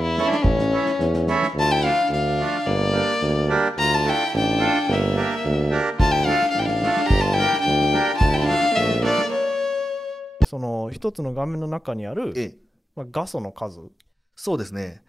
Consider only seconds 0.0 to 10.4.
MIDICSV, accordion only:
0, 0, Header, 1, 2, 480
1, 0, Start_track
1, 0, Tempo, 554017
1, 392, Time_signature, 2, 2, 24, 8
1, 9051, End_track
2, 0, Start_track
2, 0, Title_t, "Accordion"
2, 0, Program_c, 0, 21
2, 151, Note_on_c, 0, 57, 67
2, 152, Note_on_c, 0, 52, 68
2, 160, Note_on_c, 0, 61, 57
2, 170, Note_on_c, 0, 64, 83
2, 307, Note_off_c, 0, 57, 0
2, 308, Note_off_c, 0, 52, 0
2, 312, Note_off_c, 0, 61, 0
2, 317, Note_off_c, 0, 64, 0
2, 626, Note_on_c, 0, 52, 58
2, 630, Note_on_c, 0, 57, 55
2, 639, Note_on_c, 0, 61, 55
2, 645, Note_on_c, 0, 64, 65
2, 786, Note_off_c, 0, 52, 0
2, 788, Note_off_c, 0, 57, 0
2, 792, Note_off_c, 0, 61, 0
2, 795, Note_off_c, 0, 64, 0
2, 1108, Note_on_c, 0, 57, 71
2, 1109, Note_on_c, 0, 52, 76
2, 1112, Note_on_c, 0, 61, 83
2, 1121, Note_on_c, 0, 64, 99
2, 1267, Note_off_c, 0, 57, 0
2, 1268, Note_off_c, 0, 52, 0
2, 1269, Note_off_c, 0, 61, 0
2, 1274, Note_off_c, 0, 64, 0
2, 1598, Note_on_c, 0, 53, 57
2, 1600, Note_on_c, 0, 57, 51
2, 1604, Note_on_c, 0, 62, 43
2, 1605, Note_on_c, 0, 65, 61
2, 1753, Note_off_c, 0, 53, 0
2, 1754, Note_off_c, 0, 57, 0
2, 1756, Note_off_c, 0, 62, 0
2, 1756, Note_off_c, 0, 65, 0
2, 2070, Note_on_c, 0, 57, 64
2, 2071, Note_on_c, 0, 53, 62
2, 2081, Note_on_c, 0, 62, 57
2, 2088, Note_on_c, 0, 65, 71
2, 2229, Note_off_c, 0, 53, 0
2, 2229, Note_off_c, 0, 57, 0
2, 2235, Note_off_c, 0, 62, 0
2, 2238, Note_off_c, 0, 65, 0
2, 2533, Note_on_c, 0, 55, 63
2, 2534, Note_on_c, 0, 58, 58
2, 2547, Note_on_c, 0, 62, 44
2, 2550, Note_on_c, 0, 67, 61
2, 2700, Note_off_c, 0, 55, 0
2, 2701, Note_off_c, 0, 58, 0
2, 2707, Note_off_c, 0, 62, 0
2, 2709, Note_off_c, 0, 67, 0
2, 3020, Note_on_c, 0, 55, 94
2, 3022, Note_on_c, 0, 62, 73
2, 3028, Note_on_c, 0, 58, 76
2, 3035, Note_on_c, 0, 67, 101
2, 3184, Note_off_c, 0, 55, 0
2, 3185, Note_off_c, 0, 62, 0
2, 3188, Note_off_c, 0, 58, 0
2, 3192, Note_off_c, 0, 67, 0
2, 3500, Note_on_c, 0, 57, 55
2, 3510, Note_on_c, 0, 62, 51
2, 3510, Note_on_c, 0, 65, 45
2, 3517, Note_on_c, 0, 69, 69
2, 3664, Note_off_c, 0, 57, 0
2, 3669, Note_off_c, 0, 62, 0
2, 3669, Note_off_c, 0, 65, 0
2, 3672, Note_off_c, 0, 69, 0
2, 3973, Note_on_c, 0, 57, 61
2, 3982, Note_on_c, 0, 65, 58
2, 3985, Note_on_c, 0, 62, 66
2, 3990, Note_on_c, 0, 69, 80
2, 4141, Note_off_c, 0, 57, 0
2, 4145, Note_off_c, 0, 65, 0
2, 4146, Note_off_c, 0, 62, 0
2, 4149, Note_off_c, 0, 69, 0
2, 4467, Note_on_c, 0, 58, 56
2, 4471, Note_on_c, 0, 62, 58
2, 4475, Note_on_c, 0, 67, 63
2, 4479, Note_on_c, 0, 70, 55
2, 4628, Note_off_c, 0, 58, 0
2, 4629, Note_off_c, 0, 62, 0
2, 4632, Note_off_c, 0, 67, 0
2, 4634, Note_off_c, 0, 70, 0
2, 4943, Note_on_c, 0, 58, 74
2, 4943, Note_on_c, 0, 62, 72
2, 4944, Note_on_c, 0, 67, 79
2, 4959, Note_on_c, 0, 70, 85
2, 5106, Note_off_c, 0, 58, 0
2, 5106, Note_off_c, 0, 62, 0
2, 5106, Note_off_c, 0, 67, 0
2, 5113, Note_off_c, 0, 70, 0
2, 5438, Note_on_c, 0, 57, 68
2, 5438, Note_on_c, 0, 65, 47
2, 5440, Note_on_c, 0, 62, 53
2, 5449, Note_on_c, 0, 69, 58
2, 5593, Note_off_c, 0, 57, 0
2, 5593, Note_off_c, 0, 65, 0
2, 5594, Note_off_c, 0, 62, 0
2, 5598, Note_off_c, 0, 69, 0
2, 5911, Note_on_c, 0, 57, 62
2, 5922, Note_on_c, 0, 62, 62
2, 5922, Note_on_c, 0, 65, 62
2, 5929, Note_on_c, 0, 69, 70
2, 6069, Note_off_c, 0, 57, 0
2, 6074, Note_off_c, 0, 62, 0
2, 6074, Note_off_c, 0, 65, 0
2, 6078, Note_off_c, 0, 69, 0
2, 6392, Note_on_c, 0, 58, 58
2, 6398, Note_on_c, 0, 62, 48
2, 6401, Note_on_c, 0, 67, 55
2, 6412, Note_on_c, 0, 70, 69
2, 6549, Note_off_c, 0, 58, 0
2, 6553, Note_off_c, 0, 62, 0
2, 6554, Note_off_c, 0, 67, 0
2, 6560, Note_off_c, 0, 70, 0
2, 6859, Note_on_c, 0, 58, 72
2, 6868, Note_on_c, 0, 62, 70
2, 6871, Note_on_c, 0, 67, 53
2, 6881, Note_on_c, 0, 70, 86
2, 7023, Note_off_c, 0, 58, 0
2, 7027, Note_off_c, 0, 62, 0
2, 7029, Note_off_c, 0, 67, 0
2, 7034, Note_off_c, 0, 70, 0
2, 7338, Note_on_c, 0, 57, 58
2, 7349, Note_on_c, 0, 62, 48
2, 7354, Note_on_c, 0, 65, 58
2, 7354, Note_on_c, 0, 69, 66
2, 7502, Note_off_c, 0, 57, 0
2, 7508, Note_off_c, 0, 62, 0
2, 7510, Note_off_c, 0, 65, 0
2, 7510, Note_off_c, 0, 69, 0
2, 7815, Note_on_c, 0, 57, 68
2, 7816, Note_on_c, 0, 62, 74
2, 7827, Note_on_c, 0, 65, 60
2, 7830, Note_on_c, 0, 69, 85
2, 7980, Note_off_c, 0, 57, 0
2, 7981, Note_off_c, 0, 62, 0
2, 7986, Note_off_c, 0, 65, 0
2, 7988, Note_off_c, 0, 69, 0
2, 9051, End_track
0, 0, End_of_file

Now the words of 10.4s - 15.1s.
その一つの画面の中にある、ええ、まあ、画素の数。そうですね。